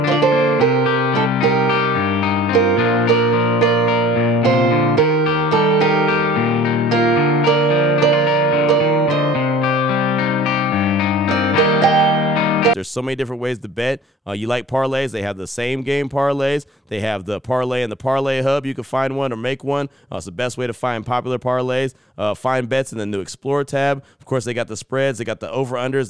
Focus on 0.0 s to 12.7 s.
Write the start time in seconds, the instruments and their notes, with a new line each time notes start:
Already playing: clean electric guitar D3 F3
0.04 clean electric guitar D4, steel-string acoustic guitar F4 C5
0.11 steel-string acoustic guitar D5
0.22 steel-string acoustic guitar A4 C5
0.32 clean electric guitar A#3
0.60 clean electric guitar C3, steel-string acoustic guitar G4 A#4
0.86 clean electric guitar G4
1.13 clean electric guitar G3, steel-string acoustic guitar D#4 A4
1.41 clean electric guitar D#4, steel-string acoustic guitar G4 A#4
1.69 clean electric guitar G4
1.95 clean electric guitar G2
2.23 clean electric guitar D#4
2.49 clean electric guitar C4
2.53 steel-string acoustic guitar F4 A#4
2.77 clean electric guitar A#2 F3 D4 F4
3.07 clean electric guitar A#4, steel-string acoustic guitar A#4 D5
3.33 clean electric guitar F3
3.61 clean electric guitar F4, steel-string acoustic guitar A#4 D5
3.88 clean electric guitar A#4
4.16 clean electric guitar A#2
4.43 clean electric guitar C3, steel-string acoustic guitar F4 C5
4.71 clean electric guitar D3
4.97 clean electric guitar D#3, steel-string acoustic guitar G4 A#4
5.26 clean electric guitar G4
5.51 clean electric guitar G3, steel-string acoustic guitar D#4 A4
5.80 clean electric guitar D#4, steel-string acoustic guitar G4 A#4
6.08 clean electric guitar G4
6.36 clean electric guitar A#2
6.65 clean electric guitar D#4
6.91 clean electric guitar A#3, steel-string acoustic guitar F4 A#4
7.16 clean electric guitar D3
7.44 clean electric guitar A#4, steel-string acoustic guitar A#4 D5
7.70 clean electric guitar F3
7.98 clean electric guitar D4, steel-string acoustic guitar A#4
8.02 steel-string acoustic guitar D5
8.13 clean electric guitar F4
8.27 clean electric guitar A#4
8.53 clean electric guitar D3
8.69 steel-string acoustic guitar A#4 D5
8.80 clean electric guitar D#3
9.08 clean electric guitar D3, steel-string acoustic guitar C5 D#5
9.35 clean electric guitar C3
9.63 clean electric guitar G4
9.89 clean electric guitar G3
10.18 clean electric guitar D#4
10.46 clean electric guitar G4
10.72 clean electric guitar G2
11.00 clean electric guitar D#4
11.28 clean electric guitar C4, steel-string acoustic guitar A#4 D5
11.54 clean electric guitar D#3 G3 A#3 D#4 G4, steel-string acoustic guitar A#4
11.58 steel-string acoustic guitar D#5
11.81 clean electric guitar A#3, steel-string acoustic guitar D#5 G5
12.36 clean electric guitar G3 D#4
12.63 clean electric guitar G4, steel-string acoustic guitar A#4 F5